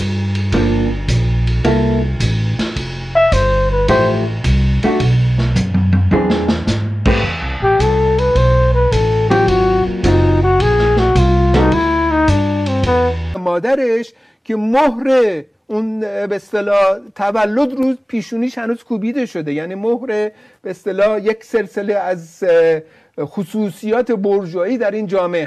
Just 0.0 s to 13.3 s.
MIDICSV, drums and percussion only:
0, 0, Header, 1, 2, 480
1, 0, Start_track
1, 0, Tempo, 559701
1, 450, Time_signature, 4, 2, 24, 8
1, 11445, End_track
2, 0, Start_track
2, 0, Title_t, "Drums"
2, 301, Note_on_c, 9, 51, 48
2, 386, Note_off_c, 9, 51, 0
2, 448, Note_on_c, 9, 36, 21
2, 449, Note_on_c, 9, 51, 62
2, 534, Note_off_c, 9, 36, 0
2, 535, Note_off_c, 9, 51, 0
2, 928, Note_on_c, 9, 36, 22
2, 930, Note_on_c, 9, 44, 53
2, 930, Note_on_c, 9, 51, 57
2, 1014, Note_off_c, 9, 36, 0
2, 1016, Note_off_c, 9, 44, 0
2, 1016, Note_off_c, 9, 51, 0
2, 1263, Note_on_c, 9, 51, 43
2, 1349, Note_off_c, 9, 51, 0
2, 1407, Note_on_c, 9, 36, 17
2, 1411, Note_on_c, 9, 51, 60
2, 1493, Note_off_c, 9, 36, 0
2, 1497, Note_off_c, 9, 51, 0
2, 1889, Note_on_c, 9, 36, 25
2, 1891, Note_on_c, 9, 44, 51
2, 1891, Note_on_c, 9, 51, 68
2, 1974, Note_off_c, 9, 36, 0
2, 1977, Note_off_c, 9, 44, 0
2, 1977, Note_off_c, 9, 51, 0
2, 2221, Note_on_c, 9, 38, 51
2, 2223, Note_on_c, 9, 51, 51
2, 2307, Note_off_c, 9, 38, 0
2, 2309, Note_off_c, 9, 51, 0
2, 2368, Note_on_c, 9, 36, 19
2, 2370, Note_on_c, 9, 51, 58
2, 2454, Note_off_c, 9, 36, 0
2, 2456, Note_off_c, 9, 51, 0
2, 2847, Note_on_c, 9, 36, 21
2, 2848, Note_on_c, 9, 44, 57
2, 2848, Note_on_c, 9, 51, 66
2, 2933, Note_off_c, 9, 36, 0
2, 2933, Note_off_c, 9, 44, 0
2, 2933, Note_off_c, 9, 51, 0
2, 3327, Note_on_c, 9, 36, 21
2, 3328, Note_on_c, 9, 51, 62
2, 3413, Note_off_c, 9, 36, 0
2, 3413, Note_off_c, 9, 51, 0
2, 3806, Note_on_c, 9, 44, 51
2, 3806, Note_on_c, 9, 51, 64
2, 3807, Note_on_c, 9, 36, 23
2, 3892, Note_off_c, 9, 44, 0
2, 3892, Note_off_c, 9, 51, 0
2, 3893, Note_off_c, 9, 36, 0
2, 4137, Note_on_c, 9, 51, 49
2, 4223, Note_off_c, 9, 51, 0
2, 4285, Note_on_c, 9, 51, 59
2, 4287, Note_on_c, 9, 36, 22
2, 4370, Note_off_c, 9, 51, 0
2, 4372, Note_off_c, 9, 36, 0
2, 4614, Note_on_c, 9, 38, 36
2, 4700, Note_off_c, 9, 38, 0
2, 4761, Note_on_c, 9, 48, 44
2, 4763, Note_on_c, 9, 44, 56
2, 4847, Note_off_c, 9, 48, 0
2, 4848, Note_off_c, 9, 44, 0
2, 4924, Note_on_c, 9, 48, 51
2, 5010, Note_off_c, 9, 48, 0
2, 5081, Note_on_c, 9, 48, 61
2, 5167, Note_off_c, 9, 48, 0
2, 5240, Note_on_c, 9, 48, 66
2, 5325, Note_off_c, 9, 48, 0
2, 5400, Note_on_c, 9, 38, 68
2, 5486, Note_off_c, 9, 38, 0
2, 5561, Note_on_c, 9, 38, 87
2, 5646, Note_off_c, 9, 38, 0
2, 5722, Note_on_c, 9, 38, 53
2, 5723, Note_on_c, 9, 44, 55
2, 5807, Note_off_c, 9, 38, 0
2, 5809, Note_off_c, 9, 44, 0
2, 6051, Note_on_c, 9, 49, 70
2, 6054, Note_on_c, 9, 36, 70
2, 6137, Note_off_c, 9, 49, 0
2, 6140, Note_off_c, 9, 36, 0
2, 6204, Note_on_c, 9, 36, 17
2, 6290, Note_off_c, 9, 36, 0
2, 6685, Note_on_c, 9, 36, 20
2, 6690, Note_on_c, 9, 44, 60
2, 6690, Note_on_c, 9, 51, 64
2, 6770, Note_off_c, 9, 36, 0
2, 6775, Note_off_c, 9, 44, 0
2, 6775, Note_off_c, 9, 51, 0
2, 7019, Note_on_c, 9, 51, 44
2, 7105, Note_off_c, 9, 51, 0
2, 7164, Note_on_c, 9, 36, 23
2, 7166, Note_on_c, 9, 51, 53
2, 7250, Note_off_c, 9, 36, 0
2, 7252, Note_off_c, 9, 51, 0
2, 7645, Note_on_c, 9, 36, 20
2, 7651, Note_on_c, 9, 44, 52
2, 7651, Note_on_c, 9, 51, 63
2, 7730, Note_off_c, 9, 36, 0
2, 7737, Note_off_c, 9, 44, 0
2, 7737, Note_off_c, 9, 51, 0
2, 7984, Note_on_c, 9, 51, 47
2, 8069, Note_off_c, 9, 51, 0
2, 8124, Note_on_c, 9, 36, 18
2, 8128, Note_on_c, 9, 51, 56
2, 8210, Note_off_c, 9, 36, 0
2, 8214, Note_off_c, 9, 51, 0
2, 8604, Note_on_c, 9, 36, 17
2, 8608, Note_on_c, 9, 44, 50
2, 8608, Note_on_c, 9, 51, 67
2, 8690, Note_off_c, 9, 36, 0
2, 8694, Note_off_c, 9, 44, 0
2, 8694, Note_off_c, 9, 51, 0
2, 9085, Note_on_c, 9, 36, 25
2, 9089, Note_on_c, 9, 51, 63
2, 9171, Note_off_c, 9, 36, 0
2, 9175, Note_off_c, 9, 51, 0
2, 9247, Note_on_c, 9, 38, 28
2, 9333, Note_off_c, 9, 38, 0
2, 9403, Note_on_c, 9, 38, 44
2, 9489, Note_off_c, 9, 38, 0
2, 9565, Note_on_c, 9, 36, 22
2, 9566, Note_on_c, 9, 44, 50
2, 9566, Note_on_c, 9, 51, 63
2, 9650, Note_off_c, 9, 36, 0
2, 9652, Note_off_c, 9, 44, 0
2, 9652, Note_off_c, 9, 51, 0
2, 9894, Note_on_c, 9, 38, 55
2, 9895, Note_on_c, 9, 51, 44
2, 9979, Note_off_c, 9, 38, 0
2, 9981, Note_off_c, 9, 51, 0
2, 10045, Note_on_c, 9, 36, 19
2, 10048, Note_on_c, 9, 51, 56
2, 10131, Note_off_c, 9, 36, 0
2, 10134, Note_off_c, 9, 51, 0
2, 10527, Note_on_c, 9, 36, 23
2, 10529, Note_on_c, 9, 44, 58
2, 10529, Note_on_c, 9, 51, 61
2, 10612, Note_off_c, 9, 36, 0
2, 10615, Note_off_c, 9, 44, 0
2, 10615, Note_off_c, 9, 51, 0
2, 10859, Note_on_c, 9, 51, 46
2, 10945, Note_off_c, 9, 51, 0
2, 11007, Note_on_c, 9, 36, 25
2, 11008, Note_on_c, 9, 51, 59
2, 11092, Note_off_c, 9, 36, 0
2, 11094, Note_off_c, 9, 51, 0
2, 11445, End_track
0, 0, End_of_file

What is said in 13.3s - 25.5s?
مادرش که مهر اون به اصطلاح تولد روز پیشونیش هنوز کوبیده شده. یعنی مهر به اصطلاح یک سلسله از خصوصیات برجوهی در این جامعه